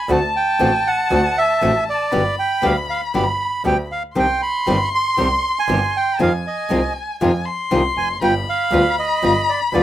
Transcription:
0.00 0.10 G#5 medium
0.00 0.11 B5 medium
0.09 0.30 D2 medium
0.09 0.18 D3 medium
0.09 0.18 A3 medium
0.09 0.19 C4 medium
0.09 0.19 F#4 medium
0.09 2.12 A5 medium
0.09 0.34 A5 medium
0.36 0.88 G5 medium
0.59 0.81 A1 medium
0.59 0.69 D3 medium
0.59 0.69 A3 medium
0.59 0.69 C4 medium
0.59 0.69 F#4 medium
0.87 1.38 F#5 medium
1.10 1.32 D2 medium
1.10 1.20 D3 medium
1.10 1.20 A3 medium
1.10 1.20 C4 medium
1.10 1.20 F#4 medium
1.38 1.84 E5 medium
1.61 1.83 A1 medium
1.61 1.70 D3 medium
1.61 1.71 A3 medium
1.61 1.71 C4 medium
1.61 1.71 F#4 medium
1.89 2.36 D5 medium
2.11 2.34 G1 medium
2.11 2.21 B2 medium
2.11 2.21 D3 medium
2.11 2.21 G3 medium
2.11 2.21 B3 medium
2.11 2.22 G4 medium
2.11 3.90 B5 medium
2.39 2.65 G5 medium
2.62 2.85 D2 medium
2.62 2.72 B2 medium
2.62 2.72 D3 medium
2.62 2.72 G3 medium
2.62 2.72 B3 medium
2.62 2.72 G4 medium
2.62 2.76 F5 medium
2.90 3.01 F5 medium
3.14 3.36 G1 medium
3.14 3.23 B2 medium
3.14 3.23 D3 medium
3.14 3.23 G3 medium
3.14 3.24 B3 medium
3.14 3.24 G4 medium
3.14 3.63 B5 medium
3.65 3.87 D2 medium
3.65 3.74 B2 medium
3.65 3.74 D3 medium
3.65 3.74 G3 medium
3.65 3.74 B3 medium
3.65 3.75 G4 medium
3.65 3.77 G5 medium
3.92 4.03 F5 medium
4.15 4.38 C2 medium
4.15 4.25 C3 medium
4.15 4.25 D#3 medium
4.15 4.25 G3 medium
4.15 4.25 C4 medium
4.15 4.25 G4 medium
4.15 4.41 G5 medium
4.15 6.20 C6 medium
4.42 4.89 B5 medium
4.66 4.89 G1 medium
4.66 4.76 C3 medium
4.66 4.76 D#3 medium
4.66 4.76 G3 medium
4.66 4.76 C4 medium
4.66 4.76 G4 medium
4.95 5.59 C6 medium
5.17 5.40 C2 medium
5.17 5.27 C3 medium
5.17 5.27 D#3 medium
5.17 5.27 G3 medium
5.17 5.27 C4 medium
5.17 5.27 G4 medium
5.59 5.97 G#5 medium
5.68 5.90 G1 medium
5.68 5.77 C3 medium
5.68 5.78 D#3 medium
5.68 5.78 G3 medium
5.68 5.78 C4 medium
5.68 5.78 G4 medium
5.97 6.19 G5 medium
6.18 6.41 F2 medium
6.18 6.28 C3 medium
6.18 6.29 D#3 medium
6.18 6.29 G#3 medium
6.18 6.29 C4 medium
6.18 6.29 F4 medium
6.18 6.33 F5 medium
6.18 7.20 G#5 medium
6.47 6.93 D#5 medium
6.70 6.91 C2 medium
6.70 6.79 C3 medium
6.70 6.79 D#3 medium
6.70 6.79 G#3 medium
6.70 6.80 C4 medium
6.70 6.80 F4 medium
7.20 7.43 F2 medium
7.20 7.30 C3 medium
7.20 7.30 D#3 medium
7.20 7.30 G#3 medium
7.20 7.31 C4 medium
7.20 7.30 F4 medium
7.20 7.47 G#5 medium
7.45 8.22 C6 medium
7.71 7.93 C2 medium
7.71 7.80 C3 medium
7.71 7.80 D#3 medium
7.71 7.81 G#3 medium
7.71 7.81 C4 medium
7.71 7.81 F4 medium
7.97 8.21 F1 soft
7.97 8.08 G#5 medium
8.21 8.43 G1 medium
8.21 8.31 G3 medium
8.21 8.31 B3 medium
8.21 8.31 F4 medium
8.21 8.34 G5 medium
8.21 9.82 B5 medium
8.49 8.96 F5 medium
8.72 8.94 D2 medium
8.72 8.82 G3 medium
8.72 8.82 B3 medium
8.72 8.82 F4 medium
8.99 9.51 D#5 medium
9.23 9.45 G1 medium
9.23 9.32 G3 medium
9.23 9.33 B3 medium
9.23 9.33 F4 medium
9.49 9.61 D5 medium
9.73 9.82 D2 medium
9.73 9.82 G3 medium
9.73 9.82 B3 medium
9.73 9.82 F4 medium
9.73 9.82 D5 medium

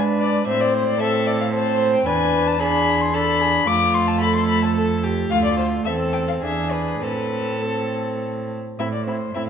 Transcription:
0.00 0.47 G#2 medium
0.00 0.47 D4 medium
0.00 0.47 B4 medium
0.20 0.47 D5 medium
0.47 2.03 A2 medium
0.47 0.99 C4 medium
0.47 0.99 C5 medium
0.47 0.62 E5 medium
0.61 0.75 D5 medium
0.74 0.87 C5 medium
0.87 1.02 D5 medium
1.00 1.52 C4 medium
1.00 1.52 A4 medium
1.00 1.28 E5 medium
1.27 1.40 D5 medium
1.40 1.46 F5 medium
1.53 2.08 C4 medium
1.53 2.05 C5 medium
1.53 1.92 A5 medium
1.94 2.08 G5 medium
2.06 3.64 E2 medium
2.06 2.59 D4 medium
2.06 2.61 B4 medium
2.06 2.49 G#5 loud
2.47 2.61 A5 medium
2.60 3.13 D4 medium
2.60 3.16 G#4 medium
2.60 3.02 B5 loud
3.01 3.15 C6 medium
3.14 3.68 D4 medium
3.14 3.42 A4 medium
3.14 3.69 B5 loud
3.41 3.67 G#4 medium
3.67 5.28 F2 medium
3.67 5.31 A3 medium
3.67 4.23 F4 medium
3.67 3.96 D6 loud
3.94 4.09 C6 medium
4.08 4.20 A5 medium
4.21 4.75 A4 medium
4.21 4.34 B5 loud
4.35 4.48 C6 medium
4.48 4.62 B5 medium
4.63 4.68 A5 medium
4.76 5.05 A4 medium
5.03 5.32 G4 medium
5.30 5.82 D2 medium
5.30 5.88 A3 medium
5.30 5.85 F4 medium
5.30 5.43 F5 medium
5.45 5.57 D5 medium
5.58 5.66 C5 medium
5.85 6.42 E2 medium
5.85 6.44 C4 medium
5.85 6.41 A4 medium
5.85 5.93 E5 medium
6.13 6.19 G5 medium
6.28 6.34 F5 medium
6.42 7.01 E2 medium
6.42 7.03 D4 soft
6.42 7.04 G#4 medium
6.42 6.73 E5 medium
6.72 7.01 B4 medium
7.02 8.55 A2 soft
7.02 7.62 C4 soft
7.02 8.51 A4 medium
7.02 7.64 B4 medium
7.62 8.57 C4 soft
7.62 8.21 A4 medium
8.79 9.28 A2 medium
8.79 8.87 C4 soft
8.79 8.87 E4 soft
8.79 8.85 E5 medium
8.93 9.06 D5 medium
9.07 9.15 C4 soft
9.07 9.16 E4 soft
9.07 9.36 C5 medium
9.34 9.49 A2 medium
9.34 9.43 C4 soft
9.34 9.43 E4 soft
9.34 9.47 E5 medium

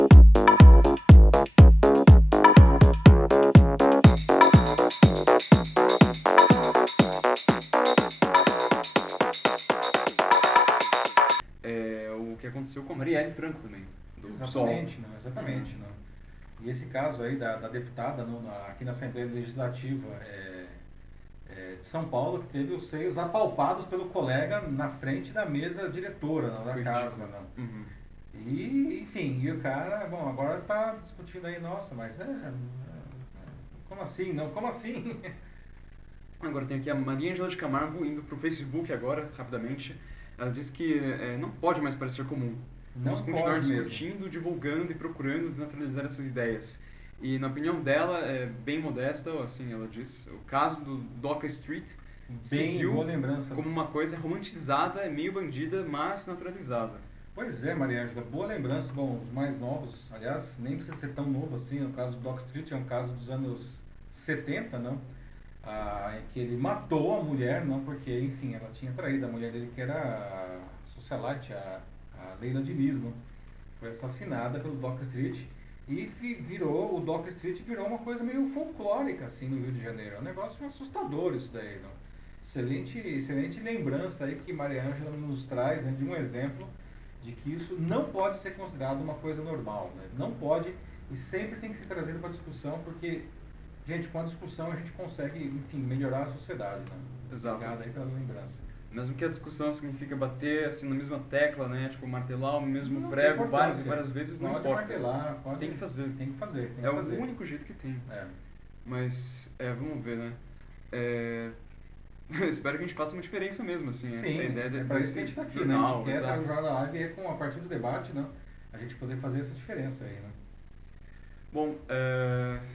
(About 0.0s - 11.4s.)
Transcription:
0.11 0.21 C#2 loud
0.11 kick loud
0.11 closed hi-hat soft
0.35 0.55 G#1 loud
0.35 open hi-hat loud
0.48 closed hi-hat medium
0.48 high woodblock medium
0.60 0.80 C#2 medium
0.60 kick loud
0.60 closed hi-hat soft
0.84 0.94 C#2 medium
0.84 open hi-hat loud
0.97 closed hi-hat medium
1.09 1.29 G#1 medium
1.09 kick loud
1.09 closed hi-hat soft
1.33 1.43 C#2 loud
1.33 open hi-hat loud
1.46 closed hi-hat medium
1.58 1.68 C#2 medium
1.58 kick loud
1.58 closed hi-hat medium
1.83 2.02 C#2 medium
1.83 open hi-hat loud
1.95 open hi-hat medium
2.07 2.17 C#2 loud
2.07 kick loud
2.07 closed hi-hat soft
2.32 2.52 G#1 loud
2.32 open hi-hat loud
2.44 closed hi-hat medium
2.44 high woodblock medium
2.57 2.76 C#2 loud
2.57 kick loud
2.57 closed hi-hat medium
2.81 2.91 C#2 medium
2.81 kick medium
2.81 open hi-hat loud
2.94 closed hi-hat medium
3.06 3.25 C#2 loud
3.06 kick loud
3.06 closed hi-hat soft
3.30 3.50 C#2 medium
3.30 open hi-hat loud
3.43 closed hi-hat medium
3.55 3.75 C#2 medium
3.55 kick loud
3.55 closed hi-hat soft
3.79 3.99 C#2 medium
3.79 open hi-hat loud
3.92 closed hi-hat medium
4.04 4.14 B1 loud
4.04 kick loud
4.04 closed hi-hat soft
4.04 tambourine medium
4.17 tambourine soft
4.29 4.48 F#1 loud
4.29 open hi-hat loud
4.41 closed hi-hat medium
4.41 tambourine medium
4.41 high woodblock medium
4.53 4.73 B1 medium
4.53 kick loud
4.53 closed hi-hat medium
4.53 tambourine medium
4.66 tambourine soft
4.78 4.88 B1 medium
4.78 open hi-hat loud
4.90 closed hi-hat medium
4.90 tambourine medium
5.03 5.22 F#1 medium
5.03 kick loud
5.03 closed hi-hat soft
5.03 tambourine medium
5.16 tambourine soft
5.27 5.37 B1 loud
5.27 open hi-hat loud
5.40 closed hi-hat medium
5.40 tambourine medium
5.52 5.62 B1 loud
5.52 kick loud
5.52 closed hi-hat soft
5.52 tambourine medium
5.65 tambourine soft
5.76 5.96 B1 medium
5.76 open hi-hat loud
5.89 open hi-hat medium
5.89 tambourine medium
6.01 6.11 B1 loud
6.01 kick loud
6.01 closed hi-hat medium
6.01 tambourine medium
6.14 tambourine soft
6.26 6.45 F#1 loud
6.26 open hi-hat loud
6.38 closed hi-hat medium
6.38 tambourine medium
6.38 high woodblock medium
6.50 6.70 B1 medium
6.50 kick loud
6.50 closed hi-hat medium
6.50 tambourine medium
6.63 tambourine soft
6.75 6.85 B1 medium
6.75 open hi-hat loud
6.87 closed hi-hat medium
6.87 tambourine medium
6.99 7.19 F#1 medium
6.99 kick loud
6.99 closed hi-hat medium
6.99 tambourine medium
7.12 tambourine soft
7.24 7.34 B1 loud
7.24 open hi-hat loud
7.36 closed hi-hat medium
7.36 tambourine medium
7.48 7.58 B1 loud
7.48 kick loud
7.48 closed hi-hat medium
7.48 tambourine medium
7.61 tambourine soft
7.73 7.93 B1 medium
7.73 open hi-hat loud
7.85 closed hi-hat medium
7.85 tambourine medium
7.98 8.07 B1 loud
7.98 kick loud
7.98 closed hi-hat medium
7.98 tambourine medium
8.11 tambourine soft
8.22 8.42 F#1 loud
8.22 kick loud
8.22 open hi-hat loud
8.34 closed hi-hat medium
8.34 tambourine medium
8.34 high woodblock medium
8.47 8.66 B1 medium
8.47 kick loud
8.47 closed hi-hat medium
8.47 tambourine medium
8.60 tambourine soft
8.71 8.81 B1 medium
8.71 kick loud
8.71 open hi-hat loud
8.84 closed hi-hat medium
8.84 tambourine medium
8.96 9.16 F#1 medium
8.96 kick loud
8.96 closed hi-hat medium
8.96 tambourine medium
9.09 tambourine soft
9.21 9.30 B1 loud
9.21 kick loud
9.21 open hi-hat loud
9.33 closed hi-hat medium
9.33 tambourine medium
9.45 9.55 B1 loud
9.45 kick loud
9.45 closed hi-hat medium
9.45 tambourine medium
9.58 tambourine soft
9.70 9.89 B1 medium
9.70 kick loud
9.70 open hi-hat loud
9.82 open hi-hat medium
9.82 tambourine medium
9.94 10.04 B1 loud
9.94 kick loud
9.94 closed hi-hat medium
9.94 tambourine medium
10.07 kick medium
10.07 tambourine soft
10.19 10.39 F#1 loud
10.19 kick loud
10.19 open hi-hat loud
10.31 kick medium
10.31 closed hi-hat medium
10.31 tambourine medium
10.31 high woodblock medium
10.43 10.63 B1 medium
10.43 kick loud
10.43 closed hi-hat medium
10.43 tambourine medium
10.56 kick medium
10.56 tambourine soft
10.56 high woodblock medium
10.68 10.78 B1 medium
10.68 kick loud
10.68 open hi-hat loud
10.80 kick loud
10.80 closed hi-hat medium
10.80 tambourine medium
10.93 11.03 B1 medium
10.93 kick loud
10.93 closed hi-hat medium
10.93 tambourine medium
11.05 kick medium
11.05 tambourine soft
11.17 11.27 B1 medium
11.17 kick loud
11.17 open hi-hat loud
11.17 high woodblock medium
11.30 kick medium
11.30 closed hi-hat medium
11.30 tambourine medium

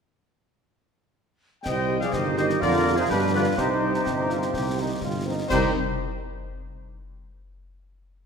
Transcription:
1.63 2.06 C2 medium
1.63 2.00 G3 medium
1.63 2.00 C5 medium
1.63 1.99 D#5 medium
1.63 1.98 G5 medium
1.63 concert bass drum medium
1.63 snare medium
1.63 crash soft
1.89 1.98 D#3 soft
1.89 1.98 G3 soft
1.89 1.98 G4 soft
2.00 2.07 F3 medium
2.00 2.13 G#4 medium
2.00 2.15 D5 medium
2.00 2.12 F5 medium
2.00 snare soft
2.13 2.54 G1 medium
2.13 2.36 D#3 medium
2.13 2.58 D#4 medium
2.13 2.38 G4 medium
2.13 2.36 C5 medium
2.13 2.36 D#5 medium
2.13 concert bass drum medium
2.13 snare medium
2.37 2.46 D#3 medium
2.37 2.60 D#3 medium
2.37 2.46 G3 medium
2.37 2.46 G4 medium
2.37 2.61 G4 medium
2.37 2.48 C5 medium
2.37 2.60 D#5 medium
2.37 snare medium
2.50 snare soft
2.60 3.02 F2 medium
2.60 2.99 D3 medium
2.60 3.09 F4 medium
2.60 2.98 F4 medium
2.60 2.95 A#4 medium
2.60 2.95 D5 medium
2.60 concert bass drum medium
2.60 snare medium
2.85 2.94 F3 medium
2.85 2.94 G#3 medium
2.85 2.94 F4 medium
2.97 3.11 C3 medium
2.97 3.04 D#4 medium
2.97 3.09 G#4 medium
2.97 3.03 C5 medium
3.09 3.50 G2 medium
3.09 3.33 B2 medium
3.09 3.54 D4 medium
3.09 3.17 D4 medium
3.09 3.20 G4 medium
3.09 3.33 B4 medium
3.09 concert bass drum medium
3.09 snare soft
3.34 3.45 D3 medium
3.34 3.43 F3 medium
3.34 3.43 G3 medium
3.34 3.43 D4 medium
3.34 3.56 F4 medium
3.34 3.57 B4 medium
3.34 3.46 D5 medium
3.57 3.98 C2 medium
3.57 4.99 C3 medium
3.57 4.98 D#4 medium
3.57 4.01 D#4 medium
3.57 4.99 G4 medium
3.57 4.98 C5 medium
3.57 concert bass drum medium
3.57 snare medium
3.81 3.90 D#3 soft
3.81 3.90 G3 soft
3.81 3.90 C4 soft
3.94 snare soft
4.06 4.47 G1 medium
4.06 4.29 D#4 soft
4.06 concert bass drum medium
4.06 snare medium
4.29 4.39 D#3 soft
4.29 4.39 G3 soft
4.29 4.39 C4 soft
4.29 4.52 F4 soft
4.29 snare soft
4.42 snare soft
4.54 4.95 C2 medium
4.54 4.77 G4 medium
4.54 concert bass drum medium
4.54 snare medium
4.78 4.86 D#3 soft
4.78 4.87 G3 soft
4.78 4.87 C4 soft
4.78 5.03 D#4 soft
5.01 5.43 G1 medium
5.01 5.26 F4 soft
5.01 concert bass drum medium
5.01 snare soft
5.26 5.35 D#3 soft
5.26 5.35 G3 soft
5.26 5.34 C4 soft
5.26 5.50 D#4 soft
5.49 5.71 C2 medium
5.49 5.70 D#3 medium
5.49 5.71 D#3 medium
5.49 5.70 G3 medium
5.49 5.71 G3 medium
5.49 5.70 C4 medium
5.49 5.71 C4 medium
5.49 5.78 D#4 medium
5.49 5.71 G4 medium
5.49 5.70 C5 medium
5.49 concert bass drum medium
5.49 snare medium
5.49 crash medium

